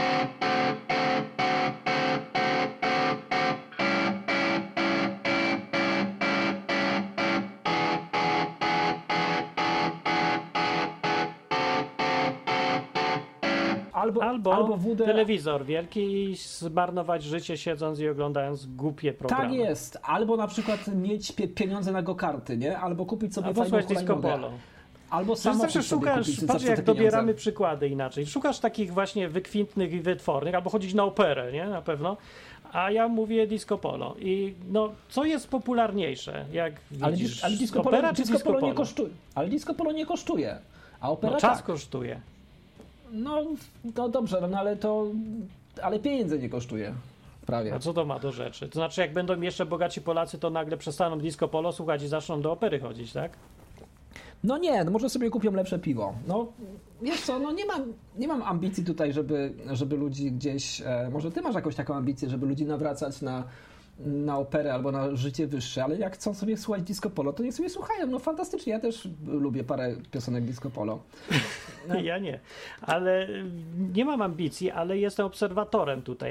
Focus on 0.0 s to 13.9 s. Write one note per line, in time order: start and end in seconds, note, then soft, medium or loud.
0.00 0.21 D3 medium
0.00 0.21 A3 medium
0.00 0.21 C4 medium
0.00 0.20 F#4 loud
0.42 0.69 D3 medium
0.42 0.69 A3 medium
0.42 0.69 C4 medium
0.42 0.68 F#4 medium
0.90 1.17 D3 medium
0.90 1.17 A3 medium
0.90 1.17 C4 medium
0.90 1.17 F#4 medium
1.39 1.66 D3 medium
1.39 1.65 A3 medium
1.39 1.65 C4 medium
1.39 1.65 F#4 medium
1.87 2.14 D3 medium
1.87 2.14 A3 medium
1.87 2.14 C4 medium
1.87 2.13 F#4 medium
2.35 2.62 D3 medium
2.35 2.62 A3 medium
2.35 2.62 C4 medium
2.35 2.62 F#4 medium
2.83 3.10 D3 medium
2.83 3.10 A3 medium
2.83 3.10 C4 medium
2.83 3.10 F#4 medium
3.32 3.49 D3 medium
3.32 3.49 A3 medium
3.32 3.49 C4 medium
3.32 3.49 F#4 medium
3.79 4.07 A2 medium
3.79 4.07 G3 medium
3.79 4.06 C#4 medium
3.79 4.06 E4 medium
4.28 4.55 A2 medium
4.28 4.55 G3 medium
4.28 4.55 C#4 medium
4.28 4.55 E4 medium
4.77 5.04 A2 medium
4.77 5.04 G3 medium
4.77 5.03 C#4 medium
4.77 5.03 E4 medium
5.25 5.52 A2 medium
5.25 5.52 G3 medium
5.25 5.51 C#4 medium
5.25 5.51 E4 medium
5.74 6.00 A2 medium
5.74 6.00 G3 medium
5.74 6.00 C#4 medium
5.74 6.00 E4 loud
6.21 6.48 A2 medium
6.21 6.48 G3 medium
6.21 6.48 C#4 medium
6.21 6.48 E4 medium
6.69 6.96 A2 medium
6.69 6.96 G3 medium
6.69 6.96 C#4 medium
6.69 6.96 E4 medium
7.18 7.35 A2 medium
7.18 7.35 G3 medium
7.18 7.35 C#4 medium
7.18 7.35 E4 medium
7.66 7.93 E3 medium
7.66 7.93 B3 medium
7.66 7.93 D4 medium
7.66 7.92 G#4 medium
8.14 8.41 E3 medium
8.14 8.41 B3 medium
8.14 8.41 D4 medium
8.14 8.40 G#4 medium
8.62 8.89 E3 medium
8.62 8.89 B3 medium
8.62 8.88 D4 medium
8.62 8.88 G#4 medium
9.10 9.37 E3 medium
9.10 9.37 B3 medium
9.10 9.37 D4 medium
9.10 9.37 G#4 medium
9.58 9.85 E3 medium
9.58 9.85 B3 medium
9.58 9.85 D4 medium
9.58 9.85 G#4 medium
10.06 10.33 E3 medium
10.06 10.33 B3 medium
10.06 10.33 D4 medium
10.06 10.33 G#4 medium
10.55 10.82 E3 medium
10.55 10.82 B3 medium
10.55 10.82 D4 medium
10.55 10.81 G#4 medium
11.04 11.21 E3 medium
11.04 11.21 B3 medium
11.04 11.20 D4 medium
11.04 11.20 G#4 medium
11.51 11.78 D3 medium
11.51 11.78 C4 medium
11.51 11.78 F#4 medium
11.51 11.78 A4 loud
11.99 12.26 D3 medium
11.99 12.26 C4 medium
11.99 12.26 F#4 medium
11.99 12.26 A4 medium
12.48 12.74 D3 medium
12.48 12.74 C4 medium
12.48 12.74 F#4 medium
12.48 12.74 A4 loud
12.96 13.13 D3 medium
12.96 13.13 C4 medium
12.96 13.12 F#4 medium
12.96 13.12 A4 medium
13.43 13.70 A2 medium
13.43 13.70 G3 medium
13.43 13.70 C#4 loud
13.43 13.70 E4 medium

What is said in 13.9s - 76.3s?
Albo- albo, albo wódę- telewizor wielki i zmarnować życie siedząc i oglądając głupie programy. Tak jest. Albo na przykład mieć pie pieniądze na go karty, nie? Albo kupić sobie Albo fajną disco polo. albo samochód zawsze sobie szukasz, kupić patrz jak dobieramy przykłady inaczej. Szukasz takich właśnie wykwintnych i wytwornych, albo chodzić na operę, nie? Na pewno. A ja mówię disco polo. I no, co jest popularniejsze? Jak Ale, widzisz, ale disco, polo, opera disco, disco polo nie kosztuje. Ale disco polo nie kosztuje. A opera No, czas tak. kosztuje. No, no dobrze, no ale to. Ale pieniędzy nie kosztuje. Prawie. A co to ma do rzeczy? To znaczy, jak będą jeszcze bogaci Polacy, to nagle przestaną disco polo słuchać i zaczną do opery chodzić, tak? No nie, no może sobie kupią lepsze piwo. No wiesz co, no nie mam, nie mam ambicji tutaj, żeby, żeby ludzi gdzieś. E, może ty masz jakąś taką ambicję, żeby ludzi nawracać na, na operę albo na życie wyższe, ale jak chcą sobie słuchać disco polo, to niech sobie słuchają. No fantastycznie, ja też lubię parę piosenek disco polo. No. Ja nie. Ale y, nie mam ambicji, ale jestem obserwatorem tutaj.